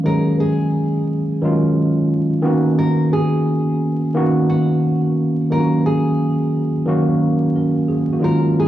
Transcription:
Already playing: D#3 F#3 G#3 C#4 F5
0.04 D#3 F#3 G#3 C#4 G#4 A#4
0.40 G#4
1.42 D#3 F#3 G#3 C#4 F4
2.42 D#3 A#3 B3 C#4 F#4
2.79 A#4
3.13 G#4
4.14 D#3 A#3 B3 C#4 F#4
4.50 F#4
5.50 D#3 F#3 A#3 C#4 F4 A#4
5.60 F#4
5.86 G#4
6.86 D#3 F#3 A#3 C#4 F#4
7.56 C#4 A#4
7.88 G#4
8.13 A#3 F#4
8.20 D#3 F#3 G#3 C#4 F4
8.24 A#4
8.60 G#4

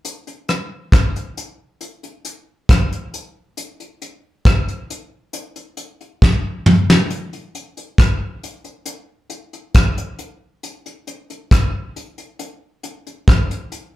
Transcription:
0.05 closed hi-hat
0.27 closed hi-hat
0.48 cross-stick, closed hi-hat
0.92 kick, cross-stick, closed hi-hat
1.16 closed hi-hat
1.37 closed hi-hat
1.81 closed hi-hat
2.03 closed hi-hat
2.25 closed hi-hat
2.69 kick, cross-stick, closed hi-hat
2.92 closed hi-hat
3.14 closed hi-hat
3.57 closed hi-hat
3.80 closed hi-hat
4.02 closed hi-hat
4.45 kick, cross-stick, closed hi-hat
4.68 closed hi-hat
4.90 closed hi-hat
5.33 closed hi-hat
5.56 closed hi-hat
5.77 closed hi-hat
6.01 closed hi-hat
6.22 kick, snare
6.66 mid tom
6.90 snare
7.10 closed hi-hat
7.33 closed hi-hat
7.55 closed hi-hat
7.77 closed hi-hat
7.98 kick, cross-stick, closed hi-hat
8.43 closed hi-hat
8.64 closed hi-hat
8.86 closed hi-hat
9.30 closed hi-hat
9.53 closed hi-hat
9.74 kick, cross-stick, closed hi-hat
9.97 closed hi-hat
10.19 closed hi-hat
10.63 closed hi-hat
10.86 closed hi-hat
11.07 closed hi-hat
11.30 closed hi-hat
11.51 kick, cross-stick, closed hi-hat
11.96 closed hi-hat
12.18 closed hi-hat
12.39 closed hi-hat
12.83 closed hi-hat
13.07 closed hi-hat
13.28 kick, cross-stick, closed hi-hat
13.51 closed hi-hat
13.72 closed hi-hat

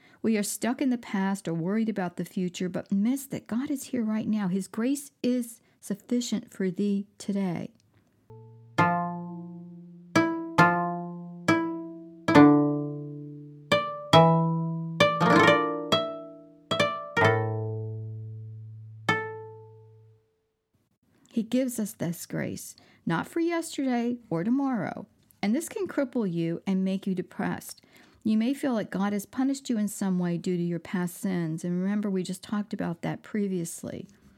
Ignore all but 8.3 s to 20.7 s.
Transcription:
Already playing: A#2 D4 E4 F4 A4
8.78 F3 F4
9.29 E4
10.15 E4
10.58 F3 F4
11.48 E4
12.28 E4
12.35 D3 D4
13.72 D5
14.13 E3 E5
15.00 D5
15.21 F3 A3
15.26 A#3
15.30 D4 E4
15.36 F4 A4
15.43 A#4
15.47 D5
15.92 E5
16.71 E5
16.80 D5
17.17 A#4
17.21 A2 A4
19.09 A4

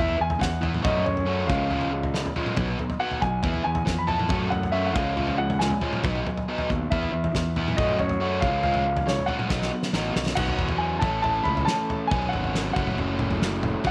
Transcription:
Already playing: E2 E3 B3 E4
0.00 E5
0.08 floor tom
0.17 E2 E3 B3 G#5
0.30 floor tom
0.39 E2 E3 B3 F#5, kick, snare
0.61 E3 B3 E4, floor tom
0.74 mid tom
0.82 F#2 A3 C#4 F#4 D#5, kick, floor tom, mid tom
0.96 mid tom
1.04 A3 C#4 C#5, floor tom
1.17 floor tom
1.25 A3 C#4 F#4
1.47 C#2 F3 G#3 C#4 F5, kick
1.69 F3 G#3 C#4, floor tom
1.81 floor tom
1.92 F3 G#3
2.03 floor tom
2.14 F3 G#3, snare
2.26 floor tom
2.36 F3 G#3 C#4, floor tom
2.46 mid tom
2.56 B1 F#3 B3 D#4, kick, floor tom, mid tom
2.68 mid tom
2.79 F#3 B3, floor tom
2.90 floor tom
2.99 F#3 B3 D#4 F#5
3.11 floor tom
3.21 B1 F#3 B3 G#5, kick
3.43 E2 E3 B3 E4, kick, floor tom
3.54 floor tom
3.64 E2 E3 B3 G#5
3.75 floor tom
3.86 F2 E3 B3, kick, snare
3.98 B5
4.07 E3 B3 E4 A5, floor tom
4.19 mid tom
4.29 F#2 A3 C#4 F#4, kick, floor tom, mid tom
4.41 mid tom
4.50 A3 C#4 F#5, floor tom
4.63 floor tom
4.72 A3 C#4 F#4 E5
4.86 F#5
4.93 C#2 F3 G#3 C#4 F5, kick
5.16 F3 G#3 C#4, floor tom
5.27 floor tom
5.38 F3 G#3 F#5
5.50 floor tom
5.59 F3 G#3 G#5, snare
5.70 floor tom
5.81 F3 G#3 C#4, floor tom
5.93 mid tom
6.04 B1 F#3 B3 D#4, kick, floor tom, mid tom
6.15 mid tom
6.26 F#3 B3, floor tom
6.37 floor tom
6.48 F#3 B3 D#4
6.58 floor tom
6.70 D#2 F#3 B3, kick
6.90 E2 E3 B3 E4 E5, kick, floor tom
7.03 floor tom
7.12 E2 E3 B3
7.24 floor tom
7.35 E2 E3 B3, kick, snare
7.56 E3 B3 E4, floor tom
7.68 mid tom
7.77 F#2 A3 C#4 F#4 D#5, kick, floor tom, mid tom
7.89 mid tom
7.99 A3 C#4 C#5, floor tom
8.09 floor tom
8.20 A3 C#4 F#4
8.40 C#2 F3 G#3 C#4 F5, kick
8.63 F3 G#3 C#4 F5, floor tom
8.74 floor tom
8.85 F3 G#3
8.97 floor tom
9.06 F3 G#3 C#5, snare
9.19 floor tom
9.26 F3 G#3 C#4 F#5, floor tom
9.39 mid tom
9.48 B1 F#3 B3 D#4, kick, snare
9.62 snare
9.72 F#3 B3
9.83 snare
9.93 A1 F#3 B3 D#4, snare
10.15 B1 F#3 B3, snare
10.26 snare
10.35 B1 F#3 B3 C#4 F#5, kick, floor tom, crash
10.48 floor tom
10.58 E2, kick, floor tom
10.69 floor tom
10.78 G#5
10.99 A1 E3 A3 A5, kick, mid tom
11.04 C#4
11.22 A5, floor tom
11.44 C#2 B5, floor tom
11.57 floor tom
11.65 A5, snare
11.90 floor tom
12.07 F#3 G#5, floor tom
12.11 B1 B3 C#4, kick
12.22 floor tom
12.29 F#5
12.33 G#1, floor tom
12.44 floor tom
12.55 snare
12.73 F#1 F#3 A3 F#5, kick
12.77 C#4
12.87 mid tom
12.98 F#1, floor tom
13.19 floor tom, mid tom
13.31 floor tom
13.42 snare
13.63 floor tom, mid tom
13.84 B1 F#3 B3 C#4 F#5, kick, floor tom

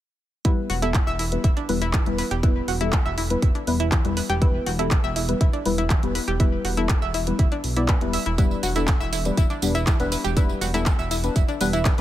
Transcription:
0.45 G3 B3 E4 B4, kick, closed hi-hat
0.70 E1 F#4, open hi-hat
0.82 G3 B3 E4 A4, closed hi-hat
0.94 kick, clap, closed hi-hat
1.07 E1 E5
1.19 E4, open hi-hat
1.32 G3 B3 E4 B4, closed hi-hat
1.44 E1 E4, kick, closed hi-hat
1.57 D4, closed hi-hat
1.69 E1 G3 B3 E4 B4, open hi-hat
1.82 E4, closed hi-hat
1.93 E3, kick, clap, closed hi-hat
2.06 E1 G3 B3 E4 B4, closed hi-hat
2.18 B4, open hi-hat
2.31 E1 G4, closed hi-hat
2.43 G3 B3 E4 B4, kick, closed hi-hat
2.68 E1 F#4, open hi-hat
2.81 G3 B3 E4 A4, closed hi-hat
2.93 kick, clap, closed hi-hat
3.06 E1 E5
3.18 E4, open hi-hat
3.30 G3 B3 E4 B4, closed hi-hat
3.42 E1 E4, kick, closed hi-hat
3.55 D4, closed hi-hat
3.67 E1 G3 B3 E4 B4, open hi-hat
3.80 E4, closed hi-hat
3.92 E3, kick, clap, closed hi-hat
4.05 E1 G3 B3 E4 B4, closed hi-hat
4.17 B4, open hi-hat
4.29 E1 G4, closed hi-hat
4.42 G3 B3 E4 B4, kick, closed hi-hat
4.66 E1 F#4, open hi-hat
4.79 G3 B3 E4 A4, closed hi-hat
4.91 kick, clap, closed hi-hat
5.04 E1 E5
5.16 E4, open hi-hat
5.29 G3 B3 E4 B4, closed hi-hat
5.41 E1 E4, kick, closed hi-hat
5.53 D4, closed hi-hat
5.66 E1 G3 B3 E4 B4, open hi-hat
5.78 E4, closed hi-hat
5.90 E3, kick, clap, closed hi-hat
6.03 E1 G3 B3 E4 B4, closed hi-hat
6.15 B4, open hi-hat
6.28 E1 G4, closed hi-hat
6.40 G3 B3 E4 B4, kick, closed hi-hat
6.65 E1 F#4, open hi-hat
6.77 G3 B3 E4 A4, closed hi-hat
6.89 kick, clap, closed hi-hat
7.02 E1 E5
7.14 E4, open hi-hat
7.27 G3 B3 E4 B4, closed hi-hat
7.39 D1 E4, kick, closed hi-hat
7.52 D4, closed hi-hat
7.64 B1, open hi-hat
7.76 G3 B3 E4 D5, closed hi-hat
7.88 B4, kick, clap, closed hi-hat
8.01 E1 G3 B3 E4 B4, closed hi-hat
8.13 E5, open hi-hat
8.26 E1 E4, closed hi-hat
8.38 G3 B3 D4 E4 B4, kick, closed hi-hat, tambourine
8.51 tambourine
8.63 E1 F#4, closed hi-hat, open hi-hat, tambourine
8.76 G3 B3 D4 E4 A4, closed hi-hat, tambourine
8.88 kick, snare, clap, closed hi-hat, tambourine
9.00 E1 E5, tambourine
9.13 E4, closed hi-hat, open hi-hat, tambourine
9.25 G3 B3 D4 B4, closed hi-hat, tambourine
9.37 E1 E4, kick, closed hi-hat, tambourine
9.50 D4, closed hi-hat, tambourine
9.62 E1 G3 B3 D4 B4, closed hi-hat, open hi-hat, tambourine
9.75 E4, closed hi-hat, tambourine
9.87 E3, kick, snare, clap, closed hi-hat, tambourine
10.00 E1 G3 B3 D4 B4, snare, closed hi-hat, tambourine
10.12 B4, closed hi-hat, open hi-hat, tambourine
10.24 E1 G4, closed hi-hat, tambourine
10.37 G3 B3 D4 E4 B4, kick, closed hi-hat, tambourine
10.49 tambourine
10.61 E1 F#4, closed hi-hat, open hi-hat, tambourine
10.74 G3 B3 D4 E4 A4, snare, closed hi-hat, tambourine
10.86 kick, snare, clap, closed hi-hat, tambourine
10.99 E1 E5, tambourine
11.11 E4, open hi-hat, tambourine
11.24 G3 B3 D4 B4, closed hi-hat, tambourine
11.36 E1 E4, kick, closed hi-hat, tambourine
11.48 D4, closed hi-hat, tambourine
11.61 E1 G3 B3 D4 B4, closed hi-hat, open hi-hat, tambourine
11.73 E4, closed hi-hat, tambourine
11.85 E3, kick, snare, clap, closed hi-hat, tambourine

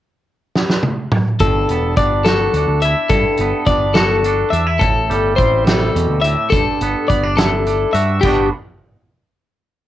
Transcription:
0.56 snare
0.70 snare
0.83 high tom
1.12 mid tom
1.39 G1 G2 A4, kick, closed hi-hat
1.68 E1 B3, closed hi-hat
1.97 G1 D4 D5, kick, closed hi-hat
2.25 F#4 A4, snare, closed hi-hat
2.53 D2 D4, closed hi-hat
2.68 D2
2.81 E4 E5, closed hi-hat
3.09 G2 A4, kick, closed hi-hat
3.37 G1 B3, closed hi-hat
3.66 G1 D4 D5, kick, closed hi-hat
3.94 F#4 A4, snare, closed hi-hat
4.24 D4, closed hi-hat
4.50 E2 D4 E5, closed hi-hat
4.67 E4
4.79 A1 A2 A4, kick, closed hi-hat
5.10 G1 G3, closed hi-hat
5.36 A1 C4 C5, kick, closed hi-hat
5.65 C3 A4, snare, closed hi-hat
5.95 E2 B2, closed hi-hat
6.09 D2
6.21 A2 E5, closed hi-hat
6.50 G1 G2 A4, kick, closed hi-hat
6.81 G1 B3, closed hi-hat
7.08 G1 B3 D5, kick, closed hi-hat
7.23 D4
7.37 E4 A4, snare, closed hi-hat
7.66 D4, closed hi-hat
7.93 G2 F#4 E5, closed hi-hat
8.21 G1 G2 D3 B3 G4, kick, crash
8.26 D4 F#4

